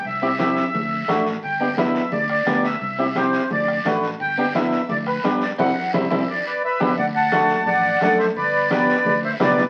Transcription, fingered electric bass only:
X:1
M:4/4
L:1/8
Q:1/4=173
K:G
V:1 name="Fingered electric bass" clef=bass
C,,4 D,,2 A,,,2 | G,,,4 D,,2 D,,2 | C,,4 D,,2 A,,,2 | G,,,4 D,,2 G,,2 |
C,, z C,, C,, z3 G,,, | D,,4 A,,,2 F,,2 | G,,,4 D,,2 B,,,2 |]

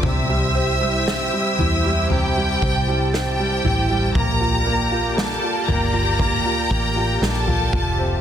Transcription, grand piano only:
X:1
M:4/4
L:1/16
Q:1/4=58
K:Bblyd
V:1 name="Grand piano"
C, G, C G, C G, E G, C, G, C G, C G, E G, | B, F B, F B, F B, F B, F B, F B, F F C |]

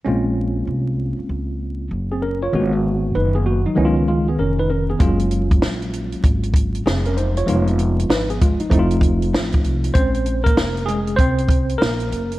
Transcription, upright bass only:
X:1
M:4/4
L:1/16
Q:"Swing 16ths" 1/4=97
K:Bbm
V:1 name="Upright bass" clef=bass
B,,,4 C,,3 z D,,4 G,,,4 | A,,,4 G,,,3 z D,,4 F,,,4 | G,,,4 B,,,3 z A,,,4 F,,,4 | F,,,4 A,,,3 z F,,,4 z2 C,,2 |
B,,,4 F,,,4 C,,4 B,,,2 G,,,2 |]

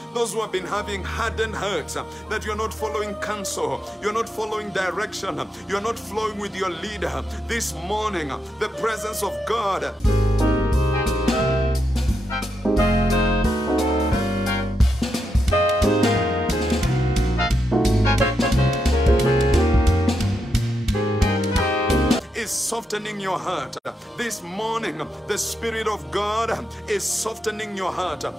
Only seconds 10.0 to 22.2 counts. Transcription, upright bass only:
X:1
M:4/4
L:1/8
Q:"Swing" 1/4=177
K:Fm
V:1 name="Upright bass" clef=bass
A,,,3 G,,, C,,2 B,,,2 | C,,4 G,,,4 | F,,,4 =D,,4 | G,,,4 z4 |
F,,2 A,,2 F,,2 E,,2 | C,,2 B,,,2 =B,,,2 A,,,2 | B,,,2 C,, z D,,2 C,,2 | E,,2 F,,2 (3G,, E,, D,, B,,2 |
A,,2 G,,2 F,,2 D,, z |]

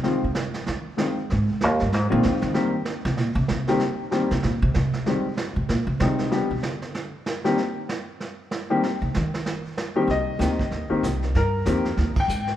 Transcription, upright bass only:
X:1
M:4/4
L:1/8
Q:"Swing" 1/4=191
K:Cm
V:1 name="Upright bass" clef=bass
C, C,3 E, z3 | A,, C,, E,, G,, A,, B,, D, E,- | E, z2 C, B,, C, C,2 | z3 C, B,, C, C,2 |
z3 C, B,, C, C,2 | z =B,, D,3 z3 | z8 | z C, E,3 z3 |
C,,2 D,,2 E,, z C,,2 | G,,2 F,,2 E,, z A,,2 |]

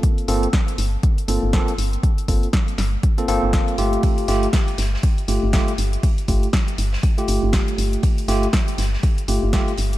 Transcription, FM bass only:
X:1
M:4/4
L:1/16
Q:"Swing 16ths" 1/4=120
K:Fmix
V:1 name="FM bass" clef=bass
z2 G,,, z3 G,,, z3 G,,, G,,, z2 G,,, z | z2 G,,, z3 G,,, z3 G,,, G,,, z2 G,,, z | z2 G,,, z3 G,,, z3 G,,, G,,, z2 G,,, z | z2 G,,, z3 G,,, z3 G,,, G,,, z2 G,,, z |
z2 G,,, z3 G,,, z3 G,,, G,,, z2 G,,, z |]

